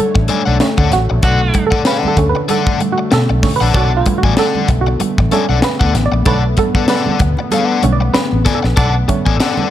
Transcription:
Already playing: D3 A3 C#5
0.00 A4
0.15 A1, muted overdriven electric guitar stroke, kick
0.28 A4 D5 G#5, closed hi-hat, high conga
0.46 B1 A4 D5 F#5
0.60 D3 A3 C#4, muted overdriven electric guitar stroke, snare, closed hi-hat
0.78 D2 A4 D5 F#5, kick
0.92 A1 F#4, muted overdriven electric guitar stroke, snare, closed hi-hat, muted conga, low conga
1.10 A#1, muted overdriven electric guitar stroke
1.23 B1 F#4 A4 D5 F#5, kick, closed hi-hat, muted conga
1.54 muted overdriven electric guitar stroke, kick, closed hi-hat, high conga
1.67 A4
1.71 A4 D5 F#5, muted fingered electric bass stroke, kick, high conga
1.85 G#4 B4 C#5 F5, snare, closed hi-hat
1.97 A4 D5 F#5
2.03 muted fingered electric bass stroke, high conga, low conga
2.08 A4
2.17 D2 D3 A3 C#4, muted overdriven electric guitar stroke, kick, closed hi-hat
2.29 B4
2.35 muted overdriven electric guitar stroke, low conga
2.48 A4 D5 F#5, closed hi-hat, muted conga, high conga
2.67 kick
2.80 muted overdriven electric guitar stroke, closed hi-hat, muted conga, high conga
2.92 F#4
2.98 muted overdriven electric guitar stroke
3.11 B2 A4, muted overdriven electric guitar stroke, snare, closed hi-hat, muted conga
3.29 B1, muted overdriven electric guitar stroke
3.43 D3 A3 C#4, kick, snare, open hi-hat, muted conga, low conga
3.56 B4
3.61 A#1 A4 D5 F#5
3.73 B1 D3 A3 B3 D4 F#4 A4 C#5 D5 F#5, kick, closed hi-hat
3.97 F4
4.06 muted overdriven electric guitar stroke, kick, closed hi-hat, high conga
4.18 F#4
4.23 A1 A4 D5 G#5, kick, high conga
4.37 A4 D5 F#5, snare, closed hi-hat, muted conga
4.55 high conga, low conga
4.68 B1, muted overdriven electric guitar stroke, kick, closed hi-hat, muted conga
4.81 F#4
4.87 muted overdriven electric guitar stroke, low conga
5.00 muted overdriven electric guitar stroke, muted fingered electric bass stroke, closed hi-hat, muted conga, high conga
5.18 A1, muted overdriven electric guitar stroke, kick
5.31 D3 A3 C#4 A4 D5 G#5, closed hi-hat, high conga
5.49 B1 A4 D5 F#5
5.62 B4, muted overdriven electric guitar stroke, snare, closed hi-hat
5.80 D2 A4 D5 F#5, kick
5.94 A1, muted overdriven electric guitar stroke, snare, closed hi-hat, muted conga, low conga
6.06 D5
6.12 A#1, muted overdriven electric guitar stroke
6.25 B1 D3 A3 D4 A4 B4 C#5 D5 F#5, kick, closed hi-hat, muted conga
6.57 A4, muted overdriven electric guitar stroke, kick, closed hi-hat, muted conga, high conga
6.75 A4 D5 F#5, muted fingered electric bass stroke, kick, high conga
6.88 A4 B4 D5 F#5, snare, closed hi-hat, muted conga
7.06 muted fingered electric bass stroke, high conga, low conga
7.19 D2, muted overdriven electric guitar stroke, kick, closed hi-hat, muted conga
7.37 muted overdriven electric guitar stroke, low conga
7.51 G#4 A4 C#5 F5, closed hi-hat, muted conga, high conga
7.64 A4 D5 F#5
7.82 B1 D3 A3 C#4, muted overdriven electric guitar stroke, closed hi-hat, high conga
7.93 D5
8.01 muted overdriven electric guitar stroke
8.13 B4, muted overdriven electric guitar stroke, muted fingered electric bass stroke, snare, closed hi-hat, muted conga
8.33 A1
8.45 A4 D5 G#5, kick, snare, closed hi-hat, muted conga, low conga
8.55 A4
8.63 A#1, muted overdriven electric guitar stroke, snare
8.76 B1 D4 A4 D5 F#5, kick, closed hi-hat, muted conga
9.08 D3 A3 C#4, muted overdriven electric guitar stroke, kick, closed hi-hat, high conga
9.26 A1 A4 D5 G#5, kick
9.40 A4 D5 F#5, snare, closed hi-hat
9.57 high conga, low conga

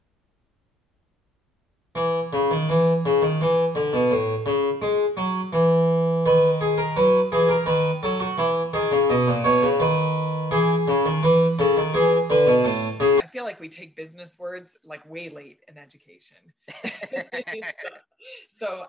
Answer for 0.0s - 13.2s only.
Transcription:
1.95 E3
2.33 C#3
2.51 D#3
2.69 E3
3.06 C#3
3.22 D#3
3.41 E3
3.75 D3
3.93 B2
4.11 A2
4.46 C#3
4.82 G#3
5.17 F#3
5.53 E3
6.26 D#3 B4
6.61 G#4
6.78 A#4
6.96 F#3 B4
7.32 E3 G#4
7.49 A#4
7.66 D#3 B4
8.03 F#3 A4
8.20 F#4
8.38 E3 E4
8.73 D#3 G#4
8.91 C#3
9.10 B2 D#5
9.28 A#2
9.44 B2 C#5
9.63 C#3
9.80 D#3 B4
10.51 E3 G#4
10.88 C#3
11.06 D#3
11.23 E3 B4
11.59 C#3 A4
11.77 D#3
11.94 E3 G#4
12.30 D3 B4
12.47 B2
12.64 A2 A4
13.00 C#3 G#4

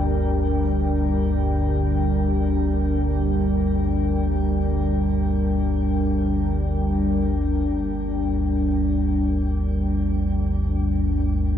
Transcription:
Already playing: G1 D2 G3 D4 A#4 G5
7.62 G1 D2

